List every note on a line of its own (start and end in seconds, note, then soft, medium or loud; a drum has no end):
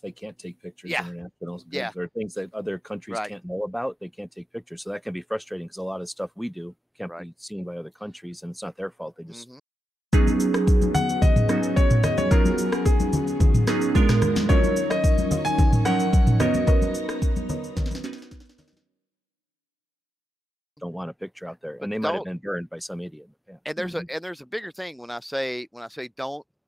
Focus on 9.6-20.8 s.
10.13 11.00 F#3 medium
10.13 13.91 F#3 medium
10.13 13.91 B3 medium
10.13 11.01 B3 medium
10.13 13.91 C#4 medium
10.13 11.01 C#4 medium
10.13 11.01 D#4 medium
10.13 13.91 G#4 medium
10.13 11.01 G#4 medium
10.13 kick loud
10.13 shaker medium
10.27 high conga medium
10.27 shaker medium
10.40 shaker medium
10.54 cross-stick loud
10.54 shaker medium
10.67 kick medium
10.67 shaker medium
10.82 high conga medium
10.82 shaker medium
10.94 11.23 F#5 loud
10.94 low conga medium
10.94 shaker medium
11.09 shaker soft
11.22 11.78 D#5 loud
11.22 kick loud
11.22 low conga medium
11.22 shaker medium
11.36 mid tom medium
11.36 high conga medium
11.36 shaker medium
11.49 12.15 F#3 medium
11.49 12.15 B3 medium
11.49 12.16 C#4 medium
11.49 12.16 D#4 medium
11.49 12.16 F#4 medium
11.49 cross-stick medium
11.49 shaker medium
11.63 shaker medium
11.76 12.05 C#5 medium
11.76 kick medium
11.76 shaker medium
11.91 mid tom medium
11.91 shaker medium
12.04 12.18 D#5 medium
12.04 cross-stick loud
12.04 low conga medium
12.04 shaker loud
12.18 12.31 C#5 medium
12.18 high conga medium
12.18 shaker medium
12.31 13.19 F#3 medium
12.31 13.19 B3 medium
12.31 13.19 C#4 medium
12.31 13.19 D#4 medium
12.31 13.19 F4 medium
12.31 12.82 A#4 medium
12.31 kick loud
12.31 shaker medium
12.45 high conga medium
12.45 shaker medium
12.58 shaker medium
12.72 cross-stick loud
12.72 shaker medium
12.85 14.18 G#4 medium
12.85 kick medium
12.85 shaker medium
13.00 high conga medium
13.00 shaker medium
13.13 low conga medium
13.13 shaker medium
13.27 shaker soft
13.40 kick loud
13.40 low conga medium
13.40 shaker medium
13.54 mid tom medium
13.54 high conga medium
13.54 shaker medium
13.67 13.95 F#3 medium
13.67 13.94 B3 medium
13.67 13.95 C#4 medium
13.67 13.95 D#4 medium
13.67 13.95 G#4 medium
13.67 cross-stick medium
13.67 snare medium
13.67 shaker medium
13.81 shaker medium
13.95 14.39 G#3 loud
13.95 14.49 G#3 medium
13.95 14.39 B3 medium
13.95 14.49 B3 medium
13.95 14.49 D4 medium
13.95 14.39 D4 medium
13.95 14.39 F4 medium
13.95 14.49 A#4 medium
13.95 14.39 A#4 loud
13.95 kick medium
13.95 shaker medium
14.09 cross-stick loud
14.09 snare medium
14.09 mid tom medium
14.09 shaker medium
14.22 cross-stick loud
14.22 low conga medium
14.22 shaker medium
14.36 snare medium
14.36 high conga medium
14.36 shaker medium
14.49 16.38 D#3 medium
14.49 14.56 F3 medium
14.49 16.38 C#4 medium
14.49 15.37 C#4 medium
14.49 16.38 D#4 medium
14.49 15.37 D#4 medium
14.49 15.00 F4 medium
14.49 15.37 F4 medium
14.49 15.00 F#4 medium
14.49 15.37 A#4 medium
14.49 14.92 C#5 medium
14.49 15.00 C#5 medium
14.49 15.00 D#5 loud
14.49 kick loud
14.49 shaker medium
14.56 15.40 F#3 medium
14.64 high conga medium
14.64 shaker medium
14.76 shaker medium
14.90 15.47 D#5 loud
14.90 cross-stick loud
14.90 shaker medium
15.04 kick medium
15.04 shaker medium
15.18 high conga medium
15.18 shaker medium
15.31 15.42 F4 medium
15.31 15.42 F#4 medium
15.31 15.42 C#5 medium
15.31 15.42 D#5 medium
15.31 low conga medium
15.31 shaker medium
15.45 15.83 G#5 loud
15.45 shaker medium
15.59 kick loud
15.59 low conga medium
15.59 shaker medium
15.73 mid tom medium
15.73 high conga medium
15.73 shaker medium
15.85 16.41 F3 medium
15.85 16.40 F#3 medium
15.85 16.39 C#4 medium
15.85 16.40 D#4 medium
15.85 16.40 A#4 medium
15.85 16.36 F#5 loud
15.85 cross-stick medium
15.85 shaker medium
16.00 shaker medium
16.13 kick loud
16.13 shaker medium
16.27 mid tom medium
16.27 shaker medium
16.40 17.28 B3 medium
16.40 18.83 B3 medium
16.40 17.28 C#4 medium
16.40 18.83 D#4 medium
16.40 17.28 D#4 medium
16.40 17.28 F#4 medium
16.40 16.65 A#4 medium
16.40 17.28 A#4 medium
16.40 16.65 B4 medium
16.40 16.66 C#5 medium
16.40 16.65 D#5 medium
16.40 16.66 D#5 medium
16.40 18.83 A#5 medium
16.40 cross-stick loud
16.40 low conga medium
16.40 shaker loud
16.54 high conga medium
16.54 shaker medium
16.67 17.18 A#4 loud
16.67 17.18 B4 medium
16.67 17.18 C#5 medium
16.67 18.27 D#5 medium
16.67 17.18 D#5 loud
16.67 kick loud
16.67 shaker medium
16.82 high conga medium
16.82 shaker medium
16.95 shaker medium
17.09 cross-stick loud
17.09 shaker medium
17.22 kick medium
17.22 shaker medium
17.36 high conga medium
17.36 shaker medium
17.49 17.60 A#4 medium
17.49 17.60 B4 medium
17.49 17.60 C#5 medium
17.49 17.60 D#5 medium
17.49 low conga medium
17.49 shaker medium
17.64 shaker soft
17.77 kick loud
17.77 snare medium
17.77 low conga medium
17.77 shaker medium
17.86 snare medium
17.91 high conga medium
17.91 shaker medium
17.95 snare medium
18.04 18.70 B3 medium
18.04 18.70 C#4 medium
18.04 18.70 D#4 medium
18.04 18.70 F#4 medium
18.04 18.70 B4 loud
18.04 snare medium
18.04 shaker medium
18.13 snare medium
18.18 shaker medium
18.22 snare medium
18.31 kick loud
18.31 snare medium
18.31 shaker medium
18.40 snare medium
18.45 shaker medium
18.49 snare loud
18.58 18.84 A#4 medium
18.58 18.84 B4 medium
18.58 18.84 C#5 medium
18.58 18.84 D#5 medium
18.58 snare medium
18.58 open hi-hat medium
18.58 low conga medium
18.58 shaker medium
18.68 snare loud
18.72 high conga medium
18.72 shaker medium
18.77 snare medium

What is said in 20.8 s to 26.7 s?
don't want a picture out there, and they might have been burned by some idiot. And there's mm-hmm. a and there's a bigger thing when I say when I say don't